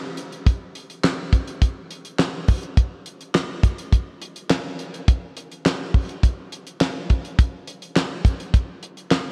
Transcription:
0.17 closed hi-hat
0.32 closed hi-hat
0.47 kick, closed hi-hat
0.75 closed hi-hat
0.90 closed hi-hat
1.04 snare, clap, closed hi-hat
1.33 kick, closed hi-hat
1.48 closed hi-hat
1.62 kick, closed hi-hat
1.91 closed hi-hat
2.05 closed hi-hat
2.19 snare, clap, closed hi-hat
2.48 kick, open hi-hat
2.63 closed hi-hat
2.77 kick, closed hi-hat
3.06 closed hi-hat
3.21 closed hi-hat
3.35 snare, clap, closed hi-hat
3.63 kick, closed hi-hat
3.78 closed hi-hat
3.93 kick, closed hi-hat
4.22 closed hi-hat
4.36 closed hi-hat
4.50 snare, clap, closed hi-hat
4.79 closed hi-hat
4.94 closed hi-hat
5.08 kick, closed hi-hat
5.37 closed hi-hat
5.51 closed hi-hat
5.66 snare, clap, closed hi-hat
5.94 kick, open hi-hat
6.09 closed hi-hat
6.23 kick, closed hi-hat
6.52 closed hi-hat
6.67 closed hi-hat
6.81 snare, clap, closed hi-hat
7.10 kick, closed hi-hat
7.25 closed hi-hat
7.39 kick, closed hi-hat
7.67 closed hi-hat
7.82 closed hi-hat
7.96 snare, clap, closed hi-hat
8.25 kick, closed hi-hat
8.40 closed hi-hat
8.54 kick, closed hi-hat
8.83 closed hi-hat
8.97 closed hi-hat
9.11 snare, clap, closed hi-hat

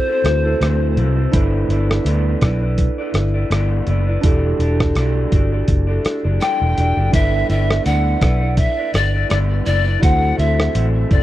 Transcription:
Already playing: E4 F#4 A4 C5
0.07 C4 E4 A4
0.24 D2 E4 F#4 A4 B4, cross-stick, closed hi-hat
0.34 C5
0.43 C4 E4 A4
0.60 D2 D3 F#3 C4 E4 A4, cross-stick, closed hi-hat
0.96 C2 F#3 C4 E4 A4, closed hi-hat
1.17 C4 E4 A4
1.32 G1 G3 B3 D4 E4 A4 B4 D5, kick, closed hi-hat
1.36 B4
1.68 G1 B3 E4 B4 D5, closed hi-hat
1.91 cross-stick
2.05 D2 G3 B3 E4 B4 D5, closed hi-hat
2.41 B1 B3 E4 B4 D5, kick, cross-stick, closed hi-hat
2.61 E4 B4 D5
2.78 kick, closed hi-hat
2.98 E4 B4 D5
3.14 G1, cross-stick, closed hi-hat
3.34 E4 B4 D5
3.50 G1 G3 B3 E4 B4 D5, cross-stick, closed hi-hat
3.87 F#1 B3 E4 B4 D5, closed hi-hat
4.07 E4 B4 D5
4.21 E1 E3 G3 D4 E4 F#4 G4, kick, closed hi-hat
4.25 A4 D5
4.59 E1 D4 F#4 A4 D5, closed hi-hat
4.80 kick, cross-stick
4.95 B1 E3 G3 D4 F#4 A4 D5, cross-stick, closed hi-hat
5.31 G1 D4 F#4 A4 D5, kick, closed hi-hat
5.52 D4 F#4 A4 D5
5.68 F#1, kick, closed hi-hat
5.87 D4 F#4 A4 D5
6.05 muted fingered electric bass stroke, cross-stick, closed hi-hat
6.24 F#1 D4 F#4 A4 D5
6.41 E3 G3 D4 A4 D5 G5, cross-stick, closed hi-hat
6.61 E1
6.76 E1 D4 F#4 A4 D5, closed hi-hat
6.97 F#1 D4 F#4 A4 D5
7.11 G1 G3 B3 D4 E4 A4 B4 E5, kick, closed hi-hat
7.15 B4 D5
7.48 G1 B3 E4 B4 D5 E5, closed hi-hat
7.71 cross-stick
7.84 D2 G3 B3 E4 B4 D5 F#5, closed hi-hat
8.21 B1 B3 E4 B4 D5, kick, cross-stick, closed hi-hat
8.40 E4 B4 D5
8.57 E5, kick, closed hi-hat
8.77 E4 B4 D5
8.94 G1 D5, cross-stick, closed hi-hat
9.14 E4 B4 D5
9.29 G1 G3 B3 E4 B4 D5, cross-stick, closed hi-hat
9.66 F#1 B3 E4 B4 D5, closed hi-hat
9.85 E4 B4 D5
10.00 D2 D3 F#3 C4 E4 F#4 A4 F#5, kick, closed hi-hat
10.05 C5
10.37 D2 F#3 C4 E4 A4 E5, closed hi-hat
10.60 cross-stick
10.73 A1 D3 F#3 C4 E4 A4, closed hi-hat
11.09 F#1 F#3 C4 E4 A4 D5, kick, closed hi-hat

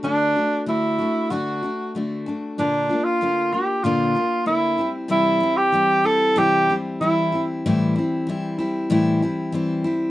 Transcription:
0.03 D3 A3 D4 F#4
0.36 A3 D4 F#4
0.66 D3 A3 D4 E4 F#4
0.99 A3 D4 F#4
1.30 D3 A3 D4 F#4
1.63 A3 D4 F#4
1.95 D3 A3 D4 F#4
2.26 A3 D4 F#4
2.58 A#2 D3 A#3 D4 F4
2.89 A#3 D4 F4
3.04 F4
3.21 D3 A#3 D4 F4
3.52 A#3 D4 F4 G4
3.83 A#2 D3 A#3 D4 F4
4.15 A#3 D4 F4
4.46 D3 A#3 D4 E4
4.78 G3 C4 E4
5.08 C3 E3 G3 C4 E4
5.40 G3 C4 E4
5.57 G4
5.72 E3 G3 C4 E4
6.04 G3 C4 E4 A4
6.36 C3 E3 G3 C4 E4 G4
6.70 G3 C4 E4
7.01 E3 G3 C4 E4
7.32 G3 C4 E4
7.66 A2 E3 G3 C4 E4
7.96 G3 C4 E4
8.27 E3 G3 C4 E4
8.59 G3 C4 E4
8.90 A2 E3 G3 C4 E4
9.22 G3 C4 E4
9.52 E3 G3 C4 E4
9.84 G3 C4 E4

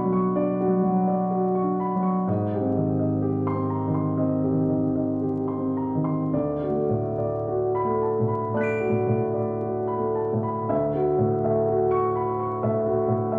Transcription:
Already playing: B2 F#3 D4 F#4 D5 B5 C#6
0.05 F#3
0.13 C#6
0.35 D4 D5
0.60 F#4
0.67 F#3
0.83 F#3
1.07 D5
1.31 F#4
1.55 C#6
1.63 D4
1.80 B5
1.95 F#3
2.02 C#6
2.27 G#2 D#5
2.54 G4
2.61 C4
2.77 D#3
2.99 D#5
3.22 G4
3.47 C6
3.54 C4
3.70 A#5
3.87 D#3
3.94 C6
4.17 C4 D#5
4.44 G4
4.52 D#3
4.69 D#3
4.96 D#5
5.22 G4
5.48 C6
5.58 C4
5.77 A#5
5.95 D#3
6.04 C6
6.33 D2 D5
6.62 F#4
6.70 A3
6.89 A2
7.18 D5
7.47 F#4
7.75 B5
7.84 A3
8.02 A5
8.20 A2
8.28 B5
8.54 A3 D5 A5 F#6
8.61 B6 D7
8.80 F#4
8.90 A2
9.07 A2
9.33 D5
9.61 F#4
9.87 B5
9.98 A3
10.15 A5
10.33 A2
10.43 B5
10.69 D2 E5
10.94 F#4
11.18 A2
11.44 A3 E5
11.67 F#4
11.91 C#6
12.16 B5
12.39 C#6
12.63 A2 E5
12.86 F#4
13.08 A2
13.32 A3 E5

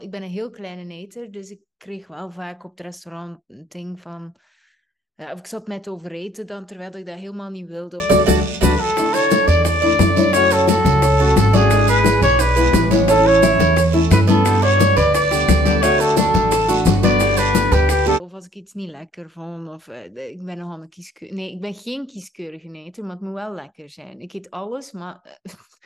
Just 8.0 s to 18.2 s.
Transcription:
Already playing: D5
8.09 D2 F#3 A3 D4 F#4 A4 D5, low bongo, high conga, long guiro, maracas
8.26 D2 F#3 A3 D4 F#4 A4 D5, low bongo, high conga, long guiro, maracas
8.61 D2 F#3 A3 D4 F#4 A4 B4 D5, low bongo, high conga, long guiro, maracas
8.80 A4
8.96 D3 A3 D4 E4, high bongo, high conga, long guiro, maracas
9.14 A4 C#5, high bongo, high conga, maracas
9.31 D3 A3 D4 E4, high bongo, high conga, short guiro, maracas
9.47 E2 D5, high bongo, high conga, short guiro, maracas
9.65 D5, muted nylon-string guitar stroke, high bongo, high conga, long guiro, maracas
9.82 A3 D4 E4 D5, high conga
9.99 F#2 D3 A3 D4 E4, high bongo, low bongo, high conga, short guiro, maracas
10.16 A3 D4 E4 C#5, high bongo, high conga, short guiro, maracas
10.33 C#3 F#3 A3 C#4 F#4 C#5, high bongo, high conga, long guiro, maracas
10.50 A4, high bongo, high conga, maracas
10.68 F#3 A3 C#4 F#4 A4, high bongo, high conga, short guiro, maracas
10.85 C#2, high bongo, high conga, short guiro, maracas
11.02 C#5, muted nylon-string guitar stroke, high bongo, long guiro, maracas
11.20 F#3 A3 C#4 F#4 A4, high bongo, high conga
11.36 G#1 A3 C#4 F#4 A4, high bongo, low bongo, high conga, short guiro, maracas
11.53 F#3 A3 C#4 D4 F#4 G#4, high conga, short guiro, maracas
11.71 D3 G#3 B3 E4 G#4, high bongo, high conga, long guiro, maracas
11.88 G#4 B4, high bongo, high conga, maracas
12.05 G#3 B3 E4 G#4, high bongo, high conga, short guiro, maracas
12.22 B1 C#5 D5, high bongo, high conga, short guiro, maracas
12.39 B4, muted nylon-string guitar stroke, high bongo, high conga, long guiro, maracas
12.56 G#3 B3 E4 G#4 B4, high conga, maracas
12.73 A1 G#3 B3 E4 G#4, high bongo, low bongo, high conga, short guiro, maracas
12.91 G#3 B3 E4 G#4 C#5, high conga, short guiro, maracas
13.08 E3 A3 C#4 E4 A4, high bongo, long guiro, maracas
13.26 C#5, high bongo, high conga
13.42 E3 A3 C#4 E4, high bongo, high conga, short guiro, maracas
13.59 E2, high bongo, high conga, short guiro, maracas
13.76 C#5, muted nylon-string guitar stroke, high bongo, high conga, long guiro, maracas
13.93 A3 C#4 E4 A4, high bongo, high conga
14.10 G2 E3 A3 C#4 E4 B4, high bongo, low bongo, high conga, short guiro, maracas
14.27 A3 B3 C#4 E4 A4, high conga, short guiro, maracas
14.44 B2 D3 G3 B3 G4, high bongo, long guiro, maracas
14.62 D4 C#5, high bongo, high conga
14.79 D3 G3 B3 G4, high bongo, high conga, short guiro, maracas
14.97 D2 B4 D5, high bongo, short guiro, maracas
15.14 D5, muted nylon-string guitar stroke, high bongo, long guiro, maracas
15.31 D3 G3 B3 G4, high conga, maracas
15.48 D2 D3 G3 B3 G4, high bongo, low bongo, high conga, short guiro, maracas
15.65 D3 G3 B3 G4 A4, high bongo, high conga, short guiro, maracas
15.82 D3 A3 D4 F#4 C#5, high bongo, high conga, long guiro, maracas
16.00 A4, high bongo, high conga, maracas
16.17 D3 A3 D4 F#4 A4, high bongo, high conga, short guiro, maracas
16.34 A1, high bongo, high conga, short guiro, maracas
16.51 A4, muted nylon-string guitar stroke, high bongo, high conga, long guiro, maracas
16.68 A3 D4 F#4, high bongo, high conga, maracas
16.85 G1 D3 A3 D4 F#4, high bongo, low bongo, high conga, short guiro, maracas
17.03 A3 B3 D4 F#4 D5, high conga, short guiro, maracas
17.20 B2 D3 G3 B3 G4, high bongo, high conga, long guiro, maracas
17.37 D4 B4, high bongo, high conga, maracas
17.54 D3 G3 B3 G4, high bongo, high conga, short guiro, maracas
17.71 D2 G4 B4, high bongo, high conga, short guiro, maracas
17.89 G4, muted nylon-string guitar stroke, high bongo, high conga, long guiro, maracas
18.06 D3 G3 B3 G4 A4, high conga

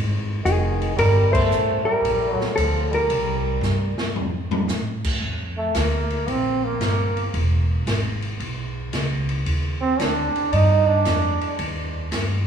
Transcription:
Already playing: G#1
0.43 F1 D#3 G#4, kick, hi-hat pedal, ride
0.82 ride
0.96 G1 G3 A#4, kick, ride
1.32 A3 C5, kick, crash
1.51 A1, hi-hat pedal
1.85 G3 A#4
2.04 A#1, kick, ride
2.31 F#3 A4
2.39 muted upright bass stroke, snare
2.54 D2 F3 A4, kick, hi-hat pedal, ride
2.91 G3 A#4, ride
3.10 C2, kick, ride
3.61 G2, snare, hi-hat pedal
3.98 muted upright bass stroke, snare
4.15 F2, floor tom
4.51 floor tom
4.68 A2, snare, hi-hat pedal
5.04 kick, crash
5.21 F2, kick
5.57 A3
5.74 D2 A#3, kick, snare, hi-hat pedal, ride
6.10 ride
6.27 A#1 C4, kick, ride
6.64 A#3
6.80 G1, kick, snare, hi-hat pedal, ride
7.17 ride
7.34 E1, kick, ride
7.86 G#1, kick, snare, hi-hat pedal, ride
8.22 ride
8.40 B1, kick, ride
8.93 C#2, kick, snare, hi-hat pedal, ride
9.29 ride
9.46 D#2, kick, ride
9.81 C4
9.99 D2 D4, kick, snare, hi-hat pedal, ride
10.34 muted upright bass stroke, ride
10.52 G2 D#4, kick, ride
10.88 D4
11.05 F2, kick, snare, hi-hat pedal, ride
11.41 muted upright bass stroke, ride
11.59 D#2, kick, ride
12.11 G2, kick, snare, hi-hat pedal, ride

